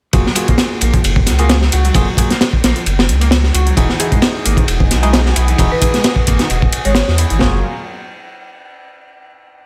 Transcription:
0.13 F#1 F#3 A#3 F4 F#4 G#4, kick, closed hi-hat, ride
0.27 snare
0.35 F#3 A#3 F4 F#4 G#4, closed hi-hat, ride
0.48 A#3, kick, closed hi-hat
0.58 snare, closed hi-hat, ride
0.81 A#1 A#3, closed hi-hat, ride
0.94 F3, kick, closed hi-hat
1.04 F#1, closed hi-hat, ride
1.16 kick
1.26 C#2, snare, closed hi-hat, ride
1.38 A#3 F4 F#4 G#4, closed hi-hat, ride
1.49 snare, closed hi-hat, ride
1.61 snare
1.72 C#2 F#4, closed hi-hat, ride
1.85 F#3, closed hi-hat
1.94 F#1 F#3 A#3 F4 F#4 G#4, kick, closed hi-hat, ride
2.17 F#3 A#3 F4 F#4 G#4, kick, closed hi-hat, ride
2.30 A#3, snare, closed hi-hat
2.41 snare, closed hi-hat, ride
2.53 kick
2.64 A#1 A#3, snare, closed hi-hat, ride
2.76 F3, closed hi-hat
2.86 F#1, closed hi-hat, ride
2.99 snare, ride
3.09 C#2, closed hi-hat
3.21 A#3, closed hi-hat, ride
3.31 snare, closed hi-hat, ride
3.43 snare
3.54 C#2 F#4, closed hi-hat, ride
3.66 F#3, closed hi-hat
3.77 E1 E3 D#4 E4 F#4 G#4 D#5, kick, closed hi-hat, ride
3.89 snare
3.99 E3 D#4 E4 F#4 G#4, closed hi-hat, ride
4.12 G#3, kick, closed hi-hat
4.22 snare, closed hi-hat, ride
4.45 G#1 A#3, closed hi-hat, ride
4.57 D#3, kick, closed hi-hat
4.68 E1, closed hi-hat, ride
4.80 kick
4.91 B1, snare, closed hi-hat, ride
5.03 G#3 D#4 E4 F#4 G#4, closed hi-hat, ride
5.13 snare, closed hi-hat, ride
5.26 snare
5.36 B1 E4, closed hi-hat, ride
5.48 E3, closed hi-hat
5.58 E1 E3 D#4 E4 F#4 G#4, kick, closed hi-hat, ride
5.72 B4
5.82 E3 D#4 E4 F#4 G#4, kick, closed hi-hat, ride
5.94 G#3, snare, closed hi-hat
6.04 snare, closed hi-hat, ride
6.16 kick
6.27 G#1 A#3, kick, closed hi-hat, ride
6.39 D#3, snare, closed hi-hat
6.50 E1, closed hi-hat, ride
6.62 kick
6.72 closed hi-hat, ride
6.85 G#1 G#3 C#5, closed hi-hat
6.95 C#5, snare, closed hi-hat, ride
7.08 E2, snare
7.18 E4, closed hi-hat, ride
7.30 G#1 E3, closed hi-hat
7.40 F#1 F#3 A#3 F4 F#4 G#4 A#4, kick, snare

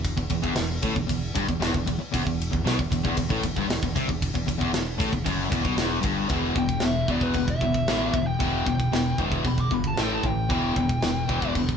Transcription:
Already playing: E1 E2
0.04 kick, ride
0.17 E1 E2, kick
0.30 E1 E2, kick, ride
0.42 E1 E2, kick
0.56 E1 E2, snare, ride
0.82 A1 A2, kick, ride
0.95 E1 E2, kick
1.07 E1 E2, kick, ride
1.35 G1 G2, kick, ride
1.48 E1 E2, kick
1.60 E1 E2, snare, ride
1.74 E1 E2, kick
1.86 E1 E2, kick, ride
1.99 muted distorted electric guitar stroke
2.12 E1 E2, kick, ride
2.24 E1 E2, kick
2.41 ride
2.51 E1 E2, kick
2.63 B1 B2, snare, ride
2.78 E1 E2, kick
2.91 E1 E2, kick, ride
3.04 E1 E2, kick
3.17 E1 E2, kick, ride
3.29 A1 A2, kick
3.43 E1 E2, kick, ride
3.57 G1 G2, kick
3.69 E1 E2, snare, ride
3.83 E1 E2, kick
3.96 C2 C3, kick, ride
4.08 E1 E2, kick
4.22 kick, ride
4.34 E1 E2, kick
4.46 E1 E2, kick, ride
4.58 E1 E2, kick
4.73 E1 E2, snare, ride
4.98 A1 A2, kick, ride
5.12 E1 E2, kick
5.25 F#1 F#2, kick, ride
5.51 E1 E2, kick, ride
5.64 B1 B2, kick
5.75 E1 E2, snare, ride
6.01 G1 G2, kick, ride
6.29 E1 E2 B2 E3, kick, china
6.56 E1 E2 B2 G5, kick
6.69 kick
6.80 E1 E2 B2, snare, china
6.86 E5
7.08 E1 E2 B2 E3 D5, kick
7.21 B4, kick
7.33 E1 E2 B2, kick, china
7.48 E5, kick
7.61 E1 E2 B2, kick
7.74 kick
7.87 A1 E2 B2 E3, snare, china
8.13 E1 E2 B2, kick
8.27 G5
8.39 E1 E2 B2 E3, kick, china
8.65 E1 E2 B2 G5, kick
8.80 kick
8.92 E1 E2 B2, snare, china
9.18 E1 E2 B2 E3, kick
9.32 kick
9.44 E1 E2 B2 B5, kick, china
9.58 D6, kick
9.71 G1 E2 B2 B5, kick
9.84 A5, kick
9.95 A1 A2 E3 A3, snare, china
10.00 G5
10.14 A5
10.23 A1 A2 E3 G5, kick
10.49 E1 E2 B2 E3 G5, kick, china
10.76 E1 E2 B2, kick
10.89 kick
11.01 E1 E2 B2, snare, china
11.28 E1 E2 B2 E3, kick
11.42 kick
11.55 E1 E2 B2, kick, china
11.69 kick

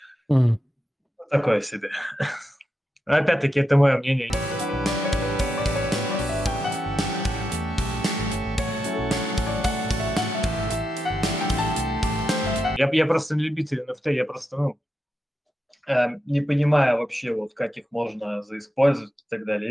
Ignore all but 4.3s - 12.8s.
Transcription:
Already playing: G4 E6
4.33 A1 E3 G4 B4 C#5 D6, kick, closed hi-hat
4.51 B4
4.59 G3 D4 F#5, closed hi-hat
4.69 B4
4.73 B1
4.86 G4 D5, snare, closed hi-hat
5.04 C#5
5.13 A1 D4, kick, closed hi-hat
5.22 B4
5.39 B3 C#5, kick, closed hi-hat
5.58 D5
5.66 A1 G4, kick, closed hi-hat
5.76 C#5
5.92 A2 G3 B3 D4 F#4 B4, snare, closed hi-hat
6.11 D5
6.19 B1 D4, open hi-hat
6.29 G#1 E5
6.46 A1 E3 G3 B3 C#4 G4 A4 G5 C#6, kick, closed hi-hat
6.64 F#5
6.72 C#4, closed hi-hat
6.86 G1
6.99 G4, snare, closed hi-hat
7.25 A1 C#4, kick, closed hi-hat
7.51 E2 A3, closed hi-hat
7.78 B1 G4, kick, closed hi-hat
8.04 A3, snare, closed hi-hat
8.19 A1
8.31 G1 C#4, closed hi-hat
8.45 G#1
8.57 A1 A3 F#4 C#5 F#5 A5, kick, closed hi-hat
8.84 F#3 C#4 E4, closed hi-hat
8.93 A4
8.99 B1
9.11 F#4 C#5, snare, closed hi-hat
9.37 A1 C#4, kick, closed hi-hat
9.46 D5
9.64 A3 F#5, kick, closed hi-hat
9.91 A1 F#4, kick, closed hi-hat
10.00 E5
10.17 A2 A3 F#5, snare, closed hi-hat
10.35 E5
10.43 A1 E3 G4 C6 E6, kick, closed hi-hat
10.53 E5
10.57 G#1
10.70 A1 E3 G4 E5, closed hi-hat
10.97 C4, closed hi-hat
11.05 F#5
11.10 G1
11.23 A3 D4 E4 G4, snare, closed hi-hat
11.41 G5
11.50 A1 C4, kick, closed hi-hat
11.58 A5
11.76 C2 A3, closed hi-hat
12.03 A1 G4, kick, closed hi-hat
12.29 A3 C5, snare, closed hi-hat
12.43 G1 E5
12.56 G1 C4, closed hi-hat
12.64 F#5
12.70 G#1

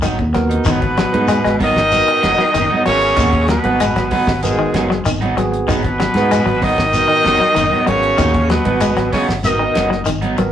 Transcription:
0.02 G#1 D#3 F#3 B3 D#4, closed hi-hat, high conga, shekere
0.19 D#2, muted clean electric guitar stroke, kick, low conga
0.33 F#3 B3 F#4 A#4, muted clean electric guitar stroke, kick, snare, closed hi-hat, low conga, shekere
0.49 D#4, muted clean electric guitar stroke, closed hi-hat, low conga
0.65 G#1 D#3 F#3 B3 D#4, kick, closed hi-hat, low conga, shekere
0.69 B2 B3 B4
0.82 muted clean electric guitar stroke, kick, closed hi-hat, low conga
0.97 F#3, muted clean electric guitar stroke, snare, closed hi-hat, shekere
1.12 G#2 B3 D#4 F#4 B4, closed hi-hat, high conga
1.28 G#3, muted clean electric guitar stroke, snare, closed hi-hat, shekere
1.44 G#1 G#3, muted clean electric guitar stroke, snare, closed hi-hat
1.59 D#3 F#3 B3 D#4, kick, open hi-hat, high conga, low conga, shekere
1.63 D#4 D#5
1.76 G#1, kick, snare
1.91 B3 F#4 A#4, muted clean electric guitar stroke, closed hi-hat, high conga, shekere
2.08 muted clean electric guitar stroke, closed hi-hat
2.22 F#1 F#3 B3 D#4, snare, closed hi-hat, high conga, shekere
2.38 F#3, muted clean electric guitar stroke, snare
2.54 F#1 D#3, snare, closed hi-hat, shekere
2.70 F#3 B3 D#4, muted fingered electric bass stroke, high conga
2.85 G#1 C#3 F#3 B3 C#4 F#4 A#4 C#5, muted clean electric guitar stroke, closed hi-hat, shekere
3.01 muted clean electric guitar stroke, closed hi-hat
3.17 D#2 F#3 B3 D#4, muted clean electric guitar stroke, kick, snare, closed hi-hat, low conga, shekere
3.32 muted clean electric guitar stroke, kick, closed hi-hat, low conga
3.48 B2 F#3 B3 B4, muted clean electric guitar stroke, snare, closed hi-hat, shekere
3.64 G#1 B3 D#4 F#4 B4, closed hi-hat, high conga
3.80 G#3, muted clean electric guitar stroke, snare, closed hi-hat, shekere
3.96 G#1 F#3, muted clean electric guitar stroke, snare, closed hi-hat
4.11 B2 F#3 B3 D#4 B4, kick, open hi-hat, high conga, low conga, shekere
4.27 G#1, kick, snare
4.42 G#2 G#3 B3 F#4 G#4 A#4, muted clean electric guitar stroke, snare, closed hi-hat, high conga, shekere
4.59 D#3
4.73 F#1 F#3 B3 D#4, snare, closed hi-hat, high conga, shekere
4.89 F#3, muted clean electric guitar stroke, snare
5.05 G#1 D#3, closed hi-hat, shekere
5.21 F#3 B3 D#4, closed hi-hat, high conga
5.36 G#1 F#3 B3 F#4 G#4, muted clean electric guitar stroke, closed hi-hat, high conga, shekere
5.52 muted clean electric guitar stroke, closed hi-hat
5.67 G#1 B2 D#3 F#3 B3 D#4 B4, kick, closed hi-hat, low conga, shekere
5.83 muted clean electric guitar stroke, kick, closed hi-hat, low conga
6.00 F#3, muted clean electric guitar stroke, snare, closed hi-hat, shekere
6.14 G#2 B3 D#4 F#4 B4, snare, closed hi-hat, high conga
6.31 G#3, muted clean electric guitar stroke, snare, closed hi-hat, shekere
6.46 G#1 F#3, muted clean electric guitar stroke, closed hi-hat
6.62 D#3 F#3 B3 D#4 D#5, kick, open hi-hat, high conga, low conga, shekere
6.78 G#1, kick, snare
6.93 B3 F#4 A#4, muted clean electric guitar stroke, closed hi-hat, high conga, shekere
7.08 D#3, closed hi-hat
7.24 F#1 F#3 B3 D#4, snare, closed hi-hat, high conga, shekere
7.40 F#3, muted clean electric guitar stroke, muted fingered electric bass stroke
7.55 F#1 D#3, closed hi-hat, shekere
7.71 F#3 B3, muted clean electric guitar stroke, muted fingered electric bass stroke, high conga
7.86 G#1 C#3 F#3 B3 C#4 F#4 A#4 C#5, muted clean electric guitar stroke, closed hi-hat, shekere
8.02 muted clean electric guitar stroke, closed hi-hat
8.17 D#2 D#3 F#3 D#4, muted clean electric guitar stroke, kick, closed hi-hat, low conga, shekere
8.34 muted clean electric guitar stroke, kick, closed hi-hat, low conga
8.49 B2 F#3 B3 B4, muted clean electric guitar stroke, snare, closed hi-hat, shekere
8.65 G#1 B3 D#4 F#4 B4, closed hi-hat, high conga
8.81 G#3, muted clean electric guitar stroke, closed hi-hat, shekere
8.97 G#1 F#3, muted clean electric guitar stroke, snare, closed hi-hat
9.12 C#3 F#3 B3 C#4 D#4 C#5, kick, snare, open hi-hat, high conga, low conga, shekere
9.29 G#1, kick, snare
9.43 D#3 B3 D#4 F#4 A#4 D#5, muted clean electric guitar stroke, snare, closed hi-hat, high conga, shekere
9.59 D#3
9.74 F#1 F#3 B3 D#4, snare, closed hi-hat, high conga, shekere
9.90 F#3, muted clean electric guitar stroke, snare
10.05 G#1 D#3, closed hi-hat, shekere
10.21 F#3 B3 D#4, closed hi-hat, high conga
10.37 G#1 F#3 B3 F#4 A#4, muted clean electric guitar stroke, closed hi-hat, high conga, shekere

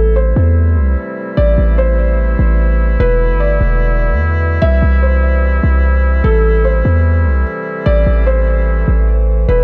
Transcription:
Already playing: A1 C3 E3 G3 A3 E4 A4
0.16 C5
0.36 E2
0.77 C2
1.37 A1 D5
1.58 A1
1.78 C5
2.39 A1
3.00 E1 B2 D3 B4
3.30 G1
3.40 D5
3.61 E1
4.11 E2
4.62 C2 C3 E3 G3 E5
4.82 C2
5.02 C5
5.63 C2
6.24 A1 C3 A3 A4
6.65 C5
6.85 E2
7.26 C2
7.86 A1 D5
8.07 A1
8.27 C5
8.88 A1
9.49 E1 D3 B3 E4 B4

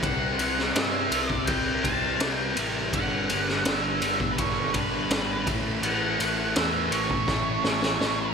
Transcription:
0.02 C2 C3 G3 C4 E4 F#5, kick, ride
0.39 C2 C3 G3 C4 E4, ride
0.58 snare
0.73 G2 C3 G3 C4 E5, snare, ride
0.78 E4
1.11 C2 C3 G3 C4 E4, ride
1.29 D5, kick
1.46 C2 C3 G5, kick, ride
1.50 G3 C4 E4
1.83 C2 C3 G3 C4 A5, kick, ride
1.87 E4
2.19 C2 C3 G3 C4 E4, snare, ride
2.34 G5
2.57 A1 C3 G3 C4 E4, ride
2.93 G1 G2 D3 G3 B3 D4 F#5, kick, ride
3.29 G1 G2 D3 G3 B3 D4, ride
3.48 snare
3.65 G1 G2 D3 G3 B3 D4 E5, snare, ride
4.01 G1 G2 D3 G3 B3 D4, ride
4.20 kick
4.32 B4
4.38 G1 G2 D3 G3 B3 D4 C#5, kick, ride
4.73 G1 G2 D3 G3 B3 D4 B4, kick, ride
5.10 G#1 G2 D3 G3 B3 D4, snare, ride
5.46 A1 A2 E3 A3 C#4 E4, kick, ride
5.83 A1 A2 E3 A3 C#4 E4 F#5, ride
6.20 A1 A2 E3 A3 C#4 E4, ride
6.56 E2 A2 E3 A3 C#4 E4 E5, snare, ride
6.90 A1 A2 E3 A3 C#4 E4 C#5, ride
7.10 kick
7.27 A1 A2 E3 A3 C#4 E4, kick, snare
7.64 A1 A2 E3 A3 C#4 E4, snare
7.82 snare
8.00 A1 A2 E3 A3 C#4 E4, snare

